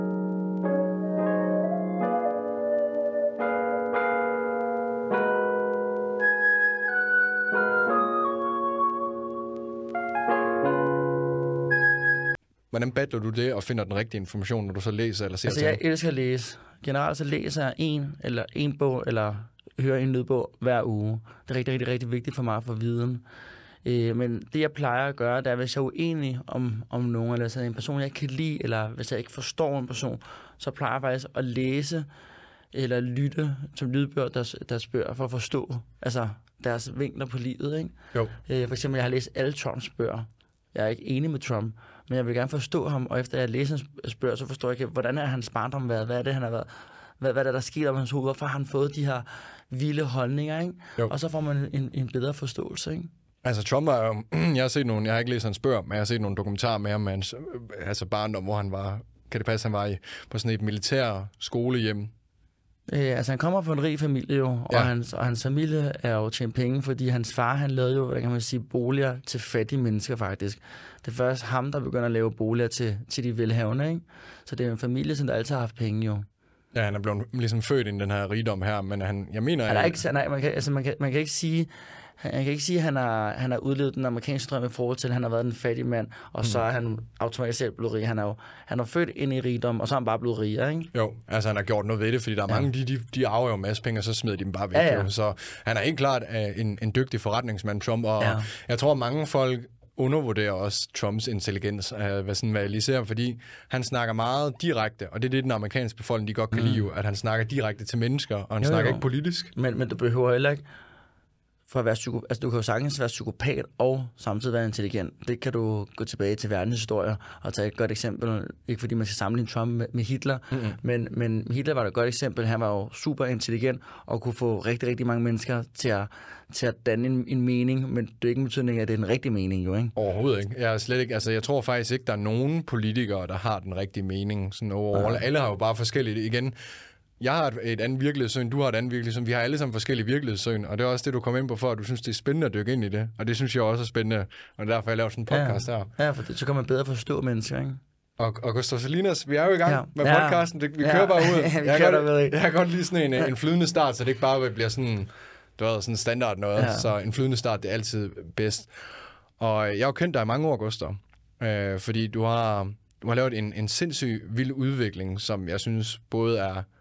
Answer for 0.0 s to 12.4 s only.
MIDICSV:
0, 0, Header, 1, 3, 480
1, 0, Start_track
1, 0, Tempo, 689655
1, 1643, Time_signature, 4, 2, 24, 8
1, 8597, End_track
2, 0, Start_track
2, 0, Title_t, "Soft synth lead"
2, 0, Program_c, 0, 80
2, 465, Note_on_c, 0, 73, 82
2, 563, Note_off_c, 0, 73, 0
2, 705, Note_on_c, 0, 75, 95
2, 1136, Note_on_c, 0, 76, 77
2, 1146, Note_off_c, 0, 75, 0
2, 1187, Note_on_c, 0, 77, 99
2, 1197, Note_off_c, 0, 76, 0
2, 1565, Note_on_c, 0, 74, 103
2, 1576, Note_off_c, 0, 77, 0
2, 3095, Note_off_c, 0, 74, 0
2, 4309, Note_on_c, 0, 92, 120
2, 4788, Note_on_c, 0, 90, 110
2, 4798, Note_off_c, 0, 92, 0
2, 5265, Note_on_c, 0, 89, 100
2, 5275, Note_off_c, 0, 90, 0
2, 5500, Note_on_c, 0, 87, 105
2, 5510, Note_off_c, 0, 89, 0
2, 5738, Note_on_c, 0, 85, 90
2, 5748, Note_off_c, 0, 87, 0
2, 6690, Note_off_c, 0, 85, 0
2, 8147, Note_on_c, 0, 92, 121
2, 8597, Note_off_c, 0, 92, 0
2, 8597, End_track
3, 0, Start_track
3, 0, Title_t, "Tine electric piano"
3, 0, Program_c, 1, 4
3, 0, Control_c, 1, 64, 127
3, 0, Note_on_c, 1, 54, 80
3, 0, Note_on_c, 1, 63, 70
3, 0, Note_on_c, 1, 68, 73
3, 0, Note_on_c, 1, 70, 89
3, 312, Note_off_c, 1, 54, 0
3, 315, Note_off_c, 1, 63, 0
3, 320, Note_off_c, 1, 68, 0
3, 322, Note_off_c, 1, 70, 0
3, 435, Note_on_c, 1, 54, 62
3, 442, Note_on_c, 1, 63, 59
3, 448, Note_on_c, 1, 68, 59
3, 455, Note_on_c, 1, 73, 76
3, 736, Note_off_c, 1, 54, 0
3, 739, Note_off_c, 1, 63, 0
3, 742, Note_off_c, 1, 68, 0
3, 746, Note_off_c, 1, 73, 0
3, 814, Note_on_c, 1, 54, 65
3, 821, Note_on_c, 1, 63, 60
3, 827, Note_on_c, 1, 68, 58
3, 835, Note_on_c, 1, 72, 58
3, 866, Note_off_c, 1, 72, 0
3, 880, Note_on_c, 1, 73, 77
3, 1390, Note_off_c, 1, 68, 0
3, 1394, Note_on_c, 1, 58, 70
3, 1399, Note_on_c, 1, 68, 69
3, 1400, Note_off_c, 1, 54, 0
3, 1403, Note_off_c, 1, 63, 0
3, 1408, Note_on_c, 1, 71, 65
3, 1410, Control_c, 1, 64, 0
3, 1413, Note_on_c, 1, 74, 78
3, 1432, Note_off_c, 1, 73, 0
3, 1546, Control_c, 1, 64, 127
3, 2179, Note_off_c, 1, 58, 0
3, 2181, Note_off_c, 1, 68, 0
3, 2185, Note_off_c, 1, 71, 0
3, 2188, Note_off_c, 1, 74, 0
3, 2357, Note_on_c, 1, 58, 80
3, 2365, Note_on_c, 1, 68, 74
3, 2372, Note_on_c, 1, 71, 75
3, 2378, Note_on_c, 1, 77, 85
3, 2657, Note_off_c, 1, 58, 0
3, 2661, Note_off_c, 1, 68, 0
3, 2664, Note_off_c, 1, 71, 0
3, 2667, Note_off_c, 1, 77, 0
3, 2735, Note_on_c, 1, 58, 83
3, 2742, Note_on_c, 1, 68, 78
3, 2747, Note_on_c, 1, 71, 76
3, 2756, Note_on_c, 1, 77, 91
3, 3407, Note_off_c, 1, 58, 0
3, 3411, Note_off_c, 1, 68, 0
3, 3413, Note_off_c, 1, 71, 0
3, 3418, Note_off_c, 1, 77, 0
3, 3554, Note_on_c, 1, 56, 86
3, 3562, Note_on_c, 1, 66, 79
3, 3569, Note_on_c, 1, 70, 78
3, 3570, Control_c, 1, 64, 0
3, 3574, Note_on_c, 1, 71, 97
3, 3701, Control_c, 1, 64, 127
3, 4338, Note_off_c, 1, 56, 0
3, 4342, Note_off_c, 1, 66, 0
3, 4346, Note_off_c, 1, 70, 0
3, 4349, Note_off_c, 1, 71, 0
3, 5234, Note_on_c, 1, 56, 71
3, 5242, Note_on_c, 1, 66, 68
3, 5250, Note_on_c, 1, 70, 71
3, 5257, Note_on_c, 1, 71, 83
3, 5439, Note_off_c, 1, 56, 0
3, 5442, Note_off_c, 1, 66, 0
3, 5446, Note_off_c, 1, 70, 0
3, 5450, Note_off_c, 1, 71, 0
3, 5474, Note_on_c, 1, 58, 74
3, 5480, Note_on_c, 1, 65, 67
3, 5485, Note_on_c, 1, 68, 64
3, 5491, Control_c, 1, 64, 0
3, 5493, Note_on_c, 1, 73, 83
3, 5624, Control_c, 1, 64, 127
3, 6258, Note_off_c, 1, 58, 0
3, 6261, Note_off_c, 1, 65, 0
3, 6264, Note_off_c, 1, 68, 0
3, 6268, Note_off_c, 1, 73, 0
3, 6924, Note_on_c, 1, 77, 70
3, 7051, Note_off_c, 1, 77, 0
3, 7065, Note_on_c, 1, 80, 67
3, 7157, Note_on_c, 1, 58, 92
3, 7163, Note_on_c, 1, 65, 80
3, 7171, Note_on_c, 1, 68, 86
3, 7178, Note_on_c, 1, 73, 100
3, 7360, Note_off_c, 1, 58, 0
3, 7363, Note_off_c, 1, 65, 0
3, 7367, Note_off_c, 1, 68, 0
3, 7370, Note_off_c, 1, 73, 0
3, 7381, Note_off_c, 1, 80, 0
3, 7395, Note_on_c, 1, 49, 90
3, 7402, Note_on_c, 1, 61, 82
3, 7409, Note_on_c, 1, 65, 77
3, 7413, Control_c, 1, 64, 0
3, 7416, Note_on_c, 1, 71, 100
3, 7553, Control_c, 1, 64, 127
3, 8179, Note_off_c, 1, 49, 0
3, 8183, Note_off_c, 1, 61, 0
3, 8186, Note_off_c, 1, 65, 0
3, 8189, Note_off_c, 1, 71, 0
3, 8597, End_track
0, 0, End_of_file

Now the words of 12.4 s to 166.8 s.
hvordan battler du det og finder den rigtige information, når du så læser eller ser Altså, ting? jeg elsker at læse. Generelt så læser jeg en, eller en bog, eller hører en lydbog hver uge. Det er rigtig, rigtig, rigtig vigtigt for mig få viden. Øh, men det, jeg plejer at gøre, det er, hvis jeg er uenig om, om nogen, eller er en person, jeg ikke kan lide, eller hvis jeg ikke forstår en person, så plejer jeg faktisk at læse eller lytte som lydbøger, deres, deres bøger, for at forstå altså, deres vinkler på livet. Ikke? Jo. Øh, for eksempel, jeg har læst alle Trumps bøger. Jeg er ikke enig med Trump, men jeg vil gerne forstå ham, og efter jeg læser hans bøger, så forstår jeg ikke, hvordan er hans barndom været, hvad er det, han har været, hvad, hvad er der, der sker om hans hoved, hvorfor har han fået de her vilde holdninger, ikke? Jo. Og så får man en, en bedre forståelse, ikke? Altså Trump er jo, jeg har set nogle, jeg har ikke læst hans bøger, men jeg har set nogle dokumentarer med ham, hans, øh, altså barndom, hvor han var, kan det passe, han var i, på sådan et militær skolehjem. Øh, altså, han kommer fra en rig familie jo, og, Ja. hans, og hans familie er jo tjent penge, fordi hans far, han lavede jo, hvordan kan man sige, boliger til fattige mennesker faktisk. Det er først ham, der begynder at lave boliger til, til de velhavende, ikke? Så det er en familie, som der altid har haft penge jo. Ja, han er blevet ligesom født i den her rigdom her, men han, jeg mener... Han er ikke, nej, man, kan, altså, man, kan, man kan ikke sige, han kan ikke sige, at han har, han har udlevet den amerikanske drøm i forhold til, at han har været en fattig mand, og mm. så er han automatisk selv blevet rig. Han er jo han er født ind i rigdom, og så er han bare blevet rigere, ikke? Jo, altså han har gjort noget ved det, fordi der er Ja. mange, de, de, de arver jo en masse penge, og så smider de dem bare væk. Ja, ja. Jo. Så han er helt klart uh, en, en dygtig forretningsmand, Trump, og Ja. jeg tror, mange folk undervurderer også Trumps intelligens, uh, hvad, sådan, hvad jeg lige ser, fordi han snakker meget direkte, og det er det, den amerikanske befolkning, de godt kan mm. lide, at han snakker direkte til mennesker, og han Jo, snakker jo. ikke politisk. Men, men du behøver heller ikke, for at være psyko, altså du kan jo sagtens være psykopat og samtidig være intelligent. Det kan du gå tilbage til verdenshistorie og tage et godt eksempel. Ikke fordi man skal sammenligne Trump med, med Hitler, mm-hmm. men, men Hitler var et godt eksempel. Han var jo super intelligent og kunne få rigtig, rigtig mange mennesker til at, til at danne en, en mening, men det er ikke en betydning at det er den rigtige mening jo, ikke? Overhovedet ikke. Jeg, er slet ikke. Altså, jeg tror faktisk ikke, der er nogen politikere, der har den rigtige mening. Sådan overall. Alle har jo bare forskellige. Igen, jeg har et, et andet virkelighedssyn, du har et andet virkelighedssyn. Vi har alle sammen forskellige virkelighedssyn, og det er også det, du kom ind på for, at du synes, det er spændende at dykke ind i det. Og det synes jeg også er spændende, og er derfor, jeg laver sådan en podcast her. Ja, for det, så kan man bedre forstå mennesker, ikke? Og, og Gustav Salinas, vi er jo i gang Ja. ja. med Ja. podcasten. Det, vi Ja. kører bare ud. Vi jeg, kører godt, jeg kan godt lide sådan en, en flydende start, så det ikke bare bliver sådan, du ved, sådan standard noget. Ja. Ja. Så en flydende start, det er altid bedst. Og jeg har jo kendt dig i mange år, Gustav, øh, fordi du har, du har lavet en, en sindssyg vild udvikling, som jeg synes både er